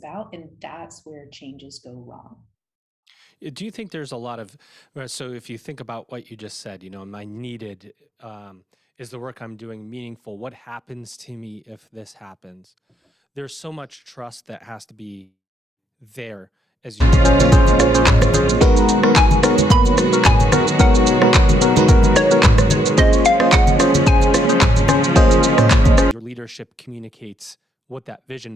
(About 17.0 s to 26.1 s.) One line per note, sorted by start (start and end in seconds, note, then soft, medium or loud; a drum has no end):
17.00 18.57 A#1 medium
17.00 18.57 C#3 medium
17.00 18.57 F#3 medium
17.00 18.57 G#3 medium
17.00 17.39 A#3 loud
17.00 18.57 C#4 medium
17.00 17.40 F4 medium
17.00 18.57 F4 medium
17.00 17.40 G#4 medium
17.00 17.40 C5 medium
17.00 17.41 C#5 medium
17.00 18.63 D#5 loud
17.00 18.31 F5 loud
17.13 kick medium
17.13 high conga medium
17.13 shaker soft
17.25 17.38 C#4 medium
17.25 17.39 G#4 medium
17.25 17.39 C5 medium
17.25 shaker medium
17.39 17.72 A#3 medium
17.39 17.72 F4 medium
17.39 17.72 G#4 medium
17.39 17.72 C5 medium
17.39 17.72 C#5 loud
17.39 high conga medium
17.39 shaker medium
17.52 17.91 C#4 loud
17.52 17.91 G#4 medium
17.52 17.91 C5 loud
17.52 kick loud
17.52 low conga medium
17.52 shaker medium
17.67 high conga medium
17.67 shaker medium
17.79 18.46 A#3 medium
17.79 18.46 F4 medium
17.79 18.46 G#4 medium
17.79 18.46 C5 medium
17.79 18.46 C#5 loud
17.79 cross-stick medium
17.79 shaker medium
17.94 18.06 C#4 medium
17.94 18.06 G#4 medium
17.94 18.06 C5 medium
17.94 shaker soft
18.07 kick medium
18.07 clap medium
18.07 mid tom medium
18.07 low conga medium
18.07 shaker medium
18.22 cross-stick medium
18.22 high conga medium
18.22 shaker medium
18.34 18.47 C#4 medium
18.34 18.48 G#4 medium
18.34 18.48 C5 medium
18.34 high conga medium
18.34 shaker medium
18.49 shaker medium
18.61 22.94 B2 medium
18.61 22.94 D#3 medium
18.61 26.11 F#3 medium
18.61 18.94 G#3 loud
18.61 26.11 G#3 medium
18.61 19.00 B3 loud
18.61 18.94 D#4 loud
18.61 22.94 F#4 medium
18.61 18.95 F#4 loud
18.61 19.00 F#4 medium
18.61 18.95 A#4 loud
18.61 19.00 A#4 loud
18.61 18.95 B4 loud
18.61 kick loud
18.61 shaker medium
18.77 shaker medium
18.89 shaker medium
19.03 19.36 G#3 medium
19.03 19.15 B3 medium
19.03 19.36 D#4 medium
19.03 19.36 F#4 medium
19.03 19.15 F#4 medium
19.03 19.15 A#4 medium
19.03 19.36 A#4 medium
19.03 19.36 B4 medium
19.03 cross-stick medium
19.16 19.72 G#5 loud
19.16 kick medium
19.16 clap medium
19.16 shaker medium
19.31 high conga medium
19.31 shaker soft
19.43 19.88 G#3 medium
19.43 19.57 B3 medium
19.43 19.88 D#4 medium
19.43 19.57 F#4 medium
19.43 19.88 F#4 medium
19.43 19.57 A#4 medium
19.43 19.88 A#4 medium
19.43 19.88 C#5 medium
19.43 cross-stick medium
19.43 shaker medium
19.58 high conga medium
19.58 shaker medium
19.70 20.09 A#3 loud
19.70 20.09 B3 medium
19.70 20.09 F#4 medium
19.70 20.22 B5 loud
19.70 kick loud
19.70 low conga medium
19.70 shaker medium
19.85 high conga medium
19.85 shaker soft
19.97 20.64 G#3 medium
19.97 20.64 D#4 medium
19.97 20.64 F#4 medium
19.97 20.65 A#4 medium
19.97 20.65 B4 medium
19.97 cross-stick medium
19.97 shaker loud
20.13 20.24 B3 medium
20.13 20.24 F#4 medium
20.13 20.24 A#4 medium
20.13 shaker medium
20.25 20.82 G#5 loud
20.25 kick medium
20.25 clap medium
20.25 mid tom medium
20.25 low conga medium
20.25 shaker medium
20.40 high conga medium
20.40 shaker medium
20.52 20.66 B3 medium
20.52 20.66 F#4 medium
20.52 20.66 A#4 medium
20.52 cross-stick medium
20.52 high conga medium
20.52 shaker medium
20.67 shaker soft
20.79 21.13 G#3 loud
20.79 21.18 B3 loud
20.79 21.13 D#4 medium
20.79 21.18 F#4 medium
20.79 21.13 F#4 medium
20.79 21.18 A#4 loud
20.79 21.13 A#4 medium
20.79 21.13 C#5 loud
20.79 21.85 F#5 medium
20.79 kick loud
20.79 shaker medium
20.95 shaker medium
21.07 shaker medium
21.21 21.64 G#3 medium
21.21 21.33 B3 medium
21.21 21.64 D#4 medium
21.21 21.33 F#4 medium
21.21 21.64 F#4 medium
21.21 21.33 A#4 medium
21.21 21.65 A#4 medium
21.21 21.65 B4 medium
21.21 cross-stick medium
21.34 kick medium
21.34 clap loud
21.34 shaker medium
21.49 high conga medium
21.49 shaker soft
21.61 21.75 B3 medium
21.61 21.75 F#4 medium
21.61 21.75 A#4 medium
21.61 shaker medium
21.76 22.08 G#3 medium
21.76 22.08 D#4 medium
21.76 22.09 F#4 medium
21.76 22.09 A#4 medium
21.76 22.09 B4 loud
21.76 high conga medium
21.76 shaker medium
21.89 22.27 B3 medium
21.89 22.27 F#4 medium
21.89 22.28 A#4 loud
21.89 kick loud
21.89 low conga medium
21.89 shaker medium
22.03 high conga medium
22.03 shaker medium
22.15 22.82 G#3 medium
22.15 22.82 D#4 medium
22.15 22.83 F#4 medium
22.15 22.83 A#4 medium
22.15 23.01 C#5 medium
22.15 22.83 C#5 medium
22.15 cross-stick medium
22.15 shaker loud
22.31 22.42 B3 medium
22.31 22.42 F#4 medium
22.31 22.42 A#4 medium
22.31 shaker soft
22.43 kick loud
22.43 clap medium
22.43 mid tom medium
22.43 low conga medium
22.43 shaker medium
22.58 cross-stick medium
22.58 high conga medium
22.58 shaker medium
22.70 high conga medium
22.70 shaker medium
22.86 shaker soft
22.97 26.11 C#3 medium
22.97 26.11 F3 medium
22.97 23.31 A#3 loud
22.97 23.36 C#4 loud
22.97 26.11 C#4 medium
22.97 23.31 F4 medium
22.97 23.31 G#4 medium
22.97 23.37 G#4 medium
22.97 23.31 C5 medium
22.97 23.37 C5 loud
22.97 23.31 C#5 loud
22.97 23.26 D#5 medium
22.97 kick loud
22.97 shaker medium
23.13 shaker medium
23.25 23.53 F5 medium
23.25 shaker medium
23.39 23.72 A#3 medium
23.39 23.51 C#4 medium
23.39 23.72 F4 medium
23.39 23.72 G#4 medium
23.39 23.51 G#4 medium
23.39 23.72 C5 medium
23.39 23.51 C5 medium
23.39 23.73 D#5 medium
23.39 cross-stick medium
23.52 24.03 F#5 loud
23.52 kick medium
23.52 clap loud
23.52 shaker medium
23.67 high conga medium
23.67 shaker soft
23.79 24.24 A#3 medium
23.79 23.93 C#4 medium
23.79 24.24 F4 medium
23.79 24.24 G#4 medium
23.79 23.93 G#4 medium
23.79 24.24 C5 medium
23.79 23.93 C5 medium
23.79 24.25 C#5 medium
23.79 cross-stick medium
23.79 shaker medium
23.95 high conga medium
23.95 shaker medium
24.07 24.45 C#4 loud
24.07 24.46 G#4 medium
24.07 24.46 C5 loud
24.07 26.11 G#5 loud
24.07 kick loud
24.07 low conga medium
24.07 shaker medium
24.21 high conga medium
24.21 shaker soft
24.33 25.00 A#3 medium
24.33 25.01 F4 medium
24.33 25.01 G#4 medium
24.33 25.01 C5 medium
24.33 25.01 C#5 medium
24.33 cross-stick medium
24.33 shaker loud
24.49 24.60 C#4 medium
24.49 24.60 G#4 medium
24.49 24.60 C5 medium
24.49 shaker medium
24.61 kick medium
24.61 clap medium
24.61 mid tom medium
24.61 low conga medium
24.61 shaker medium
24.76 high conga medium
24.76 shaker medium
24.88 25.02 C#4 medium
24.88 25.02 G#4 medium
24.88 25.02 C5 medium
24.88 cross-stick medium
24.88 high conga medium
24.88 shaker medium
25.04 shaker soft
25.15 25.49 A#3 loud
25.15 25.55 C#4 loud
25.15 25.49 F4 loud
25.15 25.49 G#4 loud
25.15 25.55 G#4 medium
25.15 25.55 C5 loud
25.15 25.49 C5 loud
25.15 25.50 D#5 loud
25.15 kick loud
25.15 shaker medium
25.31 high conga medium
25.31 shaker medium
25.43 shaker medium
25.58 26.00 A#3 medium
25.58 25.69 C#4 medium
25.58 26.01 F4 medium
25.58 25.69 G#4 medium
25.58 26.01 G#4 medium
25.58 25.69 C5 medium
25.58 26.01 C5 medium
25.58 26.01 C#5 medium
25.58 cross-stick medium
25.58 mid tom medium
25.58 shaker medium
25.71 kick medium
25.71 clap medium
25.71 shaker medium
25.85 kick medium
25.85 high conga medium
25.85 shaker soft
25.98 26.11 C#4 medium
25.98 26.11 G#4 medium
25.98 26.11 C5 medium
25.98 cross-stick medium
25.98 shaker medium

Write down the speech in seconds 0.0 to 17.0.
about and that's where changes go wrong. Do you think there's a lot of so if you think about what you just said, you know, am I needed? Um, is the work I'm doing meaningful? What happens to me if this happens? There's so much trust that has to be there as